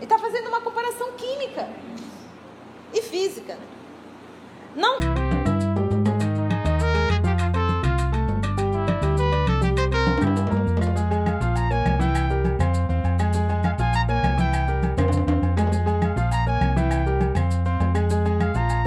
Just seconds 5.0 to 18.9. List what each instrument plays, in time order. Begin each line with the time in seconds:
Already playing: fingered electric bass C2, grand piano E3 E4 E5
5.01 trumpet E4, high conga, high timbale, claves, maracas
5.15 grand piano C4 C5 C6, trumpet G4, high conga, high timbale, maracas
5.31 high conga, high timbale, maracas
5.45 fingered electric bass G2, grand piano E4 E5 E6, trumpet E4, high conga, low conga, high timbale, claves, maracas
5.61 high conga, maracas
5.76 grand piano G3 G4 G5, high conga, low timbale, maracas
5.90 fingered electric bass G#2, high conga, low timbale, maracas
6.06 grand piano G#3 G#4 G#5, high conga, low timbale, claves, maracas
6.20 grand piano D#3 D#4 D#5, high conga, high timbale, maracas
6.35 trumpet D#4, high conga, maracas
6.49 grand piano G#3 G#4 G#5, high conga, high timbale, claves, maracas
6.64 fingered electric bass D#2, grand piano D#3 D#4 D#5, high conga, high timbale, maracas
6.80 trumpet A#4, high conga, maracas
6.94 grand piano G#3 G#4 G#5, high conga, high timbale, maracas
7.09 fingered electric bass F2, trumpet G#4, high conga, high timbale, claves, maracas
7.23 grand piano F3 F4 F5, trumpet G4, high conga, maracas
7.38 trumpet F4, high conga, high timbale, claves, maracas
7.54 grand piano C4 C5 C6, trumpet A4, high conga, high timbale, maracas
7.69 high conga, maracas
7.83 fingered electric bass C2, grand piano F4 F5 F6, trumpet F4, high conga, low conga, high timbale, claves, maracas
7.98 high conga, high timbale, maracas
8.12 grand piano A3 A4 A5, high conga, high timbale, maracas
8.27 fingered electric bass G1, high conga, low timbale, maracas
8.43 grand piano D4 D5 D6, high conga, high timbale, claves, maracas
8.57 grand piano G3 G4 G5, high conga, high timbale, maracas
8.72 trumpet E4, high conga, maracas
8.87 grand piano D4 D5 D6, high conga, high timbale, claves, maracas
9.01 fingered electric bass D2, grand piano G3 G4 G5, high conga, high timbale, maracas
9.17 trumpet B4, high conga, maracas
9.32 grand piano D4 D5 D6, high conga, high timbale, maracas
9.47 fingered electric bass C2, trumpet A4, high conga, high timbale, claves, maracas
9.61 grand piano G3 G4 G5, trumpet G4, high conga, maracas
9.77 trumpet C5, high conga, high timbale, claves, maracas
9.91 grand piano C4 C5 C6, trumpet A#4, high conga, high timbale, maracas
10.07 high conga, high timbale, maracas
10.18 fingered electric bass G2, grand piano G4 G5 G6, high timbale, maracas
10.22 trumpet E4, high conga, low conga, claves
10.27 high timbale
10.36 high conga, high timbale, maracas
10.47 grand piano A#3 A#4, low timbale
10.51 fingered electric bass G2, grand piano A#5, high conga, maracas
10.57 low timbale
10.66 fingered electric bass F2, high conga, maracas
10.77 grand piano F4, low timbale
10.81 grand piano F5 F6, high conga, claves, maracas
10.87 low timbale
10.96 grand piano G#3 G#4 G#5, high conga, maracas
11.10 grand piano G#3 G#4 G#5, high conga, low agogo, maracas
11.26 trumpet F5, high conga, low agogo, claves, maracas
11.40 fingered electric bass A#1, grand piano F3 F4 F5, high conga, maracas
11.56 trumpet A#5, high conga, low agogo, maracas
11.70 grand piano A#3 A#4 C#5, trumpet G#5, high conga, maracas
11.85 fingered electric bass C2, high conga, low timbale, low agogo, claves, maracas
11.99 grand piano E3 E4 E5, trumpet G5, high conga, maracas
12.15 high conga, low agogo, claves, maracas
12.30 grand piano G3 G4 A#4, high conga, maracas
12.45 high conga, low agogo, maracas
12.59 fingered electric bass F2, grand piano C4 C5 F5, high conga, low conga, low agogo, claves, maracas
12.74 high conga, maracas
12.89 fingered electric bass E2, grand piano C4 C5 F5, high conga, maracas
13.04 fingered electric bass F2, high conga, low agogo, maracas
13.19 grand piano G#3 G#4 G#5, high conga, low agogo, claves, maracas
13.33 grand piano G#3 G#4 G#5, high conga, maracas
13.49 grand piano G#3 G#4 G#5, high conga, low agogo, maracas
13.63 trumpet F5, high conga, low agogo, claves, maracas
13.78 fingered electric bass A#1, grand piano F3 F4 F5, trumpet G#5, high conga, maracas
13.93 trumpet A#5, high conga, low agogo, maracas
14.08 grand piano A#3 A#4 C#5, trumpet G#5, high conga, maracas
14.23 fingered electric bass C2, high conga, low timbale, low agogo, claves, maracas
14.37 grand piano E3 E4 E5, trumpet G5, high conga, maracas
14.53 high conga, low agogo, claves, maracas
14.68 grand piano G3 G4 A#4, high conga, maracas
14.83 high conga, low agogo, maracas
14.97 fingered electric bass F2, grand piano C4 C5 F5, high conga, low conga, high timbale, low agogo, claves, maracas
15.08 high timbale
15.12 high conga, low conga, maracas
15.17 high timbale
15.27 fingered electric bass E2, grand piano C4 C5 F5, high conga, high timbale, maracas
15.42 fingered electric bass F2, high conga, low agogo, maracas
15.57 grand piano G#3 G#4 G#5, high conga, low timbale, low agogo, claves, maracas
15.67 low timbale
15.72 grand piano G#3 G#4 G#5, high conga, maracas
15.86 grand piano G#3 G#4 G#5, high conga, low agogo, maracas
16.02 trumpet F5, high conga, low agogo, claves, maracas
16.16 fingered electric bass A#1, grand piano F3 F4 F5, high conga, maracas
16.32 trumpet A#5, high conga, low agogo, maracas
16.46 grand piano A#3 A#4 C#5, trumpet G#5, high conga, maracas
16.61 fingered electric bass C2, high conga, low agogo, claves, maracas
16.76 grand piano E3 E4 E5, trumpet G5, high conga, maracas
16.91 low agogo, claves, maracas
17.06 grand piano G3 G4 A#4, high conga, maracas
17.21 high conga, low agogo, maracas
17.35 fingered electric bass F2, grand piano C4 C5 F5, high conga, low conga, low agogo, claves, maracas
17.51 high conga, maracas
17.65 grand piano C4 C5 F5, high conga, maracas
17.80 fingered electric bass F2, high conga, low timbale, low agogo, maracas
17.94 grand piano G#3 G#4 G#5, high conga, low agogo, claves, maracas
18.10 grand piano G#3 G#4 G#5, high conga, maracas
18.25 grand piano G#3 G#4 G#5, high conga, low agogo, maracas
18.40 trumpet F5, high conga, low agogo, claves, maracas
18.54 fingered electric bass A#1, grand piano F3 F4 F5, trumpet A#5, high conga, maracas
18.69 high conga, low agogo, maracas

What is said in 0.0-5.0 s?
está fazendo uma comparação química e física. Não